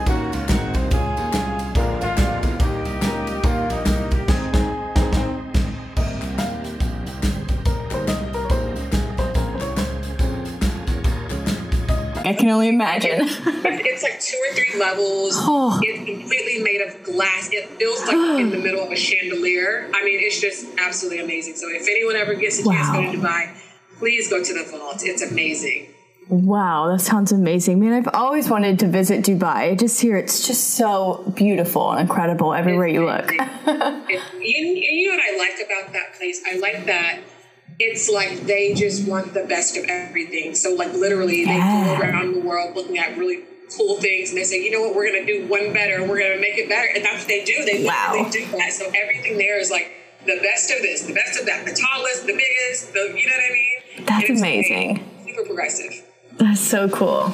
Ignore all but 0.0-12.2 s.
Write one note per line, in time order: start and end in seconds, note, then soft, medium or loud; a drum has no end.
0.06 0.29 D#2 loud
0.06 0.46 D#3 medium
0.06 0.48 D#3 medium
0.06 0.49 F#3 medium
0.06 0.40 A#3 medium
0.06 0.49 A#3 medium
0.06 0.46 A#3 medium
0.06 0.40 C#4 medium
0.06 0.46 C#4 medium
0.06 0.49 C#4 medium
0.06 0.41 D#4 medium
0.06 0.41 F#4 medium
0.06 0.33 F#4 medium
0.06 0.49 F#4 medium
0.06 0.41 C#5 medium
0.06 kick loud
0.06 ride medium
0.06 tambourine medium
0.32 0.47 C#2 loud
0.32 0.49 F4 medium
0.32 ride medium
0.32 tambourine medium
0.48 0.71 G#1 loud
0.48 0.88 G#2 medium
0.48 0.91 D#3 medium
0.48 0.82 G#3 medium
0.48 0.90 G#3 medium
0.48 0.92 A#3 medium
0.48 0.89 A#3 medium
0.48 0.82 C4 medium
0.48 0.92 C4 medium
0.48 0.89 C4 medium
0.48 0.83 D#4 medium
0.48 0.83 F#4 medium
0.48 0.75 F#4 loud
0.48 0.92 F#4 medium
0.48 0.83 A#4 medium
0.48 kick medium
0.48 snare loud
0.48 clap loud
0.48 ride medium
0.48 tambourine medium
0.74 0.89 C2 medium
0.74 0.92 C5 medium
0.74 kick medium
0.74 ride medium
0.74 tambourine medium
0.91 1.13 C#2 loud
0.91 1.55 C#3 medium
0.91 1.74 G#3 medium
0.91 1.25 C#4 medium
0.91 1.74 C#4 medium
0.91 1.72 C#4 medium
0.91 1.74 F4 medium
0.91 1.25 F4 medium
0.91 1.72 F4 medium
0.91 0.98 G4 medium
0.91 1.72 G#4 loud
0.91 kick loud
0.91 ride medium
0.91 tambourine medium
0.97 1.28 G#4 medium
1.17 1.31 D#2 loud
1.17 ride medium
1.17 tambourine medium
1.33 1.70 C2 loud
1.33 1.67 C#4 medium
1.33 1.67 F4 medium
1.33 1.67 G#4 medium
1.33 snare loud
1.33 clap loud
1.33 ride medium
1.33 tambourine loud
1.59 ride medium
1.59 tambourine medium
1.75 1.97 A#1 loud
1.75 2.39 A#2 medium
1.75 2.59 D3 medium
1.75 2.58 F3 medium
1.75 2.09 G#3 medium
1.75 2.58 G#3 medium
1.75 2.09 A#3 medium
1.75 2.59 A#3 medium
1.75 2.09 D4 loud
1.75 2.10 F4 medium
1.75 2.59 F4 loud
1.75 2.10 A#4 loud
1.75 kick loud
1.75 ride medium
1.75 tambourine medium
2.01 2.20 G#1 loud
2.01 2.56 G#3 medium
2.01 2.56 D4 medium
2.01 2.40 F4 loud
2.01 ride medium
2.01 tambourine medium
2.17 2.40 F2 loud
2.17 2.51 G#3 medium
2.17 2.51 A#3 medium
2.17 2.51 D4 medium
2.17 2.51 F4 medium
2.17 2.24 F#4 medium
2.17 kick loud
2.17 snare loud
2.17 clap medium
2.17 ride medium
2.17 tambourine loud
2.23 2.54 G4 medium
2.43 2.57 E2 loud
2.43 2.59 F4 medium
2.43 kick medium
2.43 ride medium
2.43 tambourine medium
2.59 2.82 D#2 loud
2.59 3.23 D#3 medium
2.59 4.25 G3 medium
2.59 2.93 A#3 medium
2.59 3.40 A#3 medium
2.59 4.25 A#3 medium
2.59 2.93 D#4 medium
2.59 4.25 D#4 medium
2.59 3.40 D#4 medium
2.59 3.44 G4 medium
2.59 2.94 G4 medium
2.59 kick loud
2.59 ride medium
2.59 tambourine medium
2.85 2.99 C2 medium
2.85 ride medium
2.85 tambourine medium
3.01 3.38 C#2 loud
3.01 3.35 A#3 medium
3.01 3.35 D#4 medium
3.01 3.08 G#4 medium
3.01 snare loud
3.01 clap loud
3.01 ride medium
3.01 tambourine loud
3.07 3.38 A#4 medium
3.27 ride medium
3.27 tambourine medium
3.44 3.66 D#2 loud
3.44 3.78 A#3 medium
3.44 4.25 A#3 medium
3.44 3.78 D#4 medium
3.44 3.70 F4 medium
3.44 3.78 G4 medium
3.44 kick loud
3.44 ride medium
3.44 tambourine medium
3.70 3.84 A#1 loud
3.70 3.85 D#4 medium
3.70 ride medium
3.70 tambourine medium
3.86 4.22 C2 loud
3.86 4.20 A#3 medium
3.86 4.20 D#4 medium
3.86 4.10 D#4 medium
3.86 4.20 G4 medium
3.86 kick loud
3.86 snare loud
3.86 clap medium
3.86 ride medium
3.86 tambourine medium
4.11 4.29 G4 medium
4.11 kick medium
4.11 ride medium
4.11 tambourine medium
4.28 4.46 G#1 loud
4.28 4.46 G#2 medium
4.28 5.94 G#3 medium
4.28 4.45 C4 medium
4.28 5.94 C4 medium
4.28 5.09 C4 medium
4.28 5.94 D#4 medium
4.28 4.46 D#4 medium
4.28 5.09 D#4 medium
4.28 4.46 G#4 medium
4.28 5.13 G#4 medium
4.28 kick loud
4.28 snare loud
4.28 crash loud
4.53 4.65 G#1 loud
4.53 4.65 G#2 loud
4.53 4.65 C4 medium
4.53 4.65 D#4 loud
4.53 4.65 G#4 loud
4.53 kick loud
4.53 snare loud
4.95 5.07 G#1 loud
4.95 5.07 C4 loud
4.95 5.07 D#4 loud
4.95 kick loud
4.95 snare loud
5.02 5.10 G#4 loud
5.12 5.30 G#1 loud
5.12 5.30 D#4 loud
5.12 kick loud
5.12 snare loud
5.17 5.32 C4 loud
5.54 5.72 G#1 loud
5.54 kick loud
5.54 snare loud
5.54 crash medium
5.96 6.19 G#1 medium
5.96 6.61 C3 soft
5.96 6.61 G3 soft
5.96 7.63 G3 medium
5.96 6.61 A#3 soft
5.96 7.63 C4 soft
5.96 7.21 G4 soft
5.96 6.03 G#4 medium
5.96 6.40 D#5 medium
5.96 kick loud
5.96 crash medium
5.96 tambourine medium
6.02 7.24 A#4 medium
6.22 6.37 C2 medium
6.22 clap medium
6.22 closed hi-hat medium
6.22 tambourine soft
6.38 6.75 D#2 medium
6.38 6.63 F5 loud
6.38 snare medium
6.38 clap medium
6.38 closed hi-hat medium
6.38 tambourine medium
6.64 snare soft
6.64 closed hi-hat medium
6.64 tambourine soft
6.80 7.03 A#1 medium
6.80 kick loud
6.80 closed hi-hat medium
6.80 tambourine medium
7.06 7.21 C2 loud
7.06 closed hi-hat medium
7.06 tambourine medium
7.23 7.46 G1 medium
7.23 7.48 G#4 medium
7.23 7.48 C5 medium
7.23 kick medium
7.23 snare loud
7.23 clap medium
7.23 closed hi-hat medium
7.23 tambourine medium
7.48 7.63 F#1 medium
7.48 7.65 G4 soft
7.48 7.64 A#4 medium
7.48 kick medium
7.48 closed hi-hat medium
7.48 tambourine soft
7.65 7.87 F1 medium
7.65 9.32 G#3 medium
7.65 9.32 D#4 soft
7.65 9.32 G4 soft
7.65 9.32 A#4 medium
7.65 7.92 A#4 medium
7.65 kick loud
7.65 closed hi-hat loud
7.65 tambourine medium
7.90 8.05 G1 medium
7.90 8.17 D#3 medium
7.90 8.17 G3 soft
7.90 8.17 G#3 soft
7.90 8.17 A#3 medium
7.90 8.09 C5 loud
7.90 clap medium
7.90 closed hi-hat medium
7.90 tambourine medium
8.08 8.44 C2 medium
8.08 8.35 D#5 loud
8.08 snare loud
8.08 clap medium
8.08 closed hi-hat medium
8.08 tambourine loud
8.33 8.46 A#4 loud
8.33 closed hi-hat medium
8.33 tambourine medium
8.45 8.50 C#5 medium
8.50 8.76 A#1 medium
8.50 8.73 D#3 soft
8.50 8.73 G3 soft
8.50 8.74 G#3 soft
8.50 8.74 A#3 medium
8.50 8.94 C5 loud
8.50 kick loud
8.50 closed hi-hat medium
8.50 tambourine medium
8.76 8.90 C#2 medium
8.76 closed hi-hat medium
8.76 tambourine medium
8.92 9.15 C2 loud
8.92 9.19 G#4 medium
8.92 kick medium
8.92 snare loud
8.92 clap medium
8.92 closed hi-hat medium
8.92 tambourine medium
9.17 9.33 B1 medium
9.17 9.34 C5 loud
9.17 kick medium
9.17 snare soft
9.17 closed hi-hat medium
9.17 tambourine soft
9.34 9.57 A#1 loud
9.34 9.66 C#3 soft
9.34 9.66 G#3 soft
9.34 11.01 A#3 medium
9.34 9.66 C4 medium
9.34 11.01 C#4 medium
9.34 11.01 G#4 medium
9.34 9.55 A#4 medium
9.34 10.59 C5 medium
9.34 kick loud
9.34 closed hi-hat medium
9.34 tambourine medium
9.55 9.61 C5 medium
9.61 9.75 C2 medium
9.61 9.78 C#5 loud
9.61 clap medium
9.61 closed hi-hat medium
9.61 tambourine medium
9.77 10.14 C#2 medium
9.77 10.17 C5 medium
9.77 snare loud
9.77 clap medium
9.77 closed hi-hat medium
9.77 tambourine medium
10.03 closed hi-hat medium
10.03 tambourine medium
10.19 10.55 F2 loud
10.19 10.43 C#3 medium
10.19 10.43 G#3 soft
10.19 10.44 C4 medium
10.19 kick loud
10.19 closed hi-hat medium
10.19 tambourine medium
10.45 closed hi-hat medium
10.45 tambourine medium
10.61 10.84 F2 medium
10.61 10.87 F5 medium
10.61 10.87 G#5 medium
10.61 kick medium
10.61 snare loud
10.61 clap medium
10.61 closed hi-hat loud
10.61 tambourine medium
10.87 11.02 E2 medium
10.87 11.28 A#4 medium
10.87 11.03 C#5 medium
10.87 kick medium
10.87 snare soft
10.87 closed hi-hat medium
10.87 tambourine medium
11.03 11.26 D#2 loud
11.03 12.24 D#4 medium
11.03 12.24 F4 medium
11.03 12.24 G#4 medium
11.03 12.24 C#5 medium
11.03 kick loud
11.03 closed hi-hat medium
11.03 tambourine medium
11.30 11.49 C#2 medium
11.30 11.55 F3 medium
11.30 11.56 G#3 medium
11.30 11.56 C#4 medium
11.30 clap medium
11.30 closed hi-hat medium
11.30 tambourine medium
11.47 11.83 F2 medium
11.47 snare loud
11.47 clap medium
11.47 closed hi-hat medium
11.47 tambourine medium
11.72 kick loud
11.72 snare soft
11.72 closed hi-hat medium
11.72 tambourine medium
11.89 12.11 C#2 medium
11.89 12.18 D#5 loud
11.89 kick loud
11.89 closed hi-hat medium
11.89 tambourine medium
12.15 12.24 D#2 medium
12.15 12.24 F5 medium
12.15 closed hi-hat medium
12.15 tambourine medium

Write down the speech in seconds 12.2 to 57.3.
I can only imagine. It's like two or three levels. Oh. It's completely made of glass. It feels like in the middle of a chandelier. I mean, it's just absolutely amazing. So if anyone ever gets a chance to Wow. go to Dubai, please go to the vault. It's amazing. wow, that sounds amazing. Man, I've always wanted to visit Dubai. I just hear it's just so beautiful and incredible everywhere you look. It- you, you know what I like about that place? I like that it's like they just want the best of everything. So like literally they go around the world looking at really cool things and they say, you know what, we're gonna do one better, we're gonna make it better. And that's what they do. They Wow. do that. So everything there is like the best of this, the best of that, the tallest, the biggest, the you know what I mean? That's amazing. Super progressive. That's so cool.